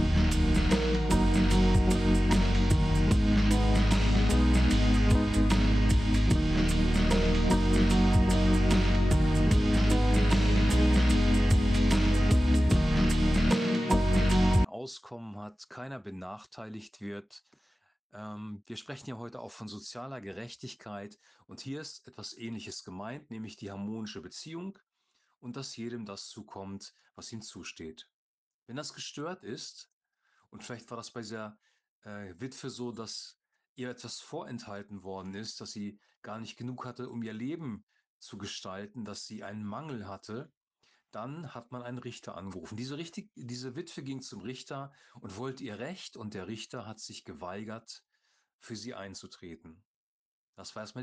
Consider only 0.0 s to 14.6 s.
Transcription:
Already playing: D#1 D#3 F#3 A#3 D#4 A#4 F#5, sub drop
0.16 snare
0.31 ride, maracas
0.54 snare, maracas
0.71 A#4, snare, ride, maracas
0.95 ride
1.09 F#1 F#3 A#3 D#4, ride, maracas
1.13 D#4
1.34 snare, maracas
1.51 F#3, ride, maracas
1.75 kick, maracas
1.87 F#3 A#3, ride, maracas
1.95 D#4
2.15 maracas
2.30 D#4, snare, ride, maracas
2.55 ride
2.70 D#3, kick, ride, maracas
2.95 maracas
3.07 G#3 B3 G#4 D#5, kick, ride
3.11 G#1 B3, maracas
3.16 D#4
3.36 snare
3.51 B3, ride, maracas
3.75 snare, maracas
3.91 D#4, snare, open hi-hat, maracas
4.15 snare
4.29 B1 G#3 B3, ride, maracas
4.33 D#4
4.54 snare, maracas
4.70 G#1, ride, maracas
4.94 maracas
5.07 G#3 B3, kick, ride, maracas
5.15 D#4
5.34 G#1, ride, maracas
5.50 D#4, snare, ride, maracas
5.90 kick, ride, maracas
6.14 ride, maracas
6.27 D#3 F#3 A#3 F#4, kick, ride, maracas
6.31 D#1 D#4
6.56 snare
6.69 ride, maracas
6.94 snare, maracas
7.11 A#4, snare, ride, maracas
7.35 ride
7.49 F#1 F#3 A#3 D#4, ride, maracas
7.54 D#4
7.73 snare, maracas
7.90 F#3, ride, maracas
8.13 kick, maracas
8.27 F#3, ride, maracas
8.31 A#3
8.36 D#4
8.54 maracas
8.70 D#4, snare, ride, maracas
8.95 ride
9.11 D#3, kick, ride, maracas
9.35 maracas
9.47 G#3 B3 G#4
9.51 G#1 B3, kick, ride, maracas
9.55 D#4
9.74 snare, maracas
9.90 B3, ride, maracas
10.14 snare, maracas
10.30 D#4, snare, open hi-hat, maracas
10.56 snare
10.69 B1 G#3 B3, ride, maracas
10.73 D#4
10.93 snare, maracas
11.10 F#1, ride, maracas
11.34 maracas
11.51 kick, ride, maracas
11.74 ride, maracas
11.91 D#4, snare, ride, maracas
12.14 maracas
12.29 C#2 G#3 B3, kick, ride, maracas
12.33 D#4
12.54 ride, maracas
12.68 D#3 F#3 A#3 F#4 D#5, kick, ride, maracas
12.72 D#1 A#3
12.76 D#4
12.96 snare
13.10 ride, maracas
13.34 snare, maracas
13.51 A#4, snare, ride, maracas
13.75 ride
13.90 F#1 F#3 A#3 D#4, ride, maracas
13.94 D#4
14.13 snare, maracas
14.30 F#3, ride, maracas
14.53 kick, maracas

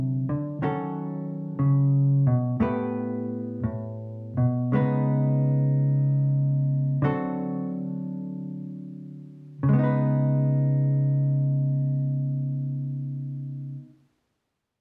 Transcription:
Already playing: C3 D3 F#3 C4 F#4 A4
0.29 D3
0.62 D#3 F#3 C#4 F#4 A4
1.59 C#3
2.27 B2
2.60 A2 A3 B3 G4 B4
3.64 A2
4.37 B2
4.72 C#3 G#3 B3 D#4 B4
7.02 D3 F#3 C4 F#4 A4
9.63 C#3
9.69 G#3
9.73 B3
9.79 D#4
9.84 B4

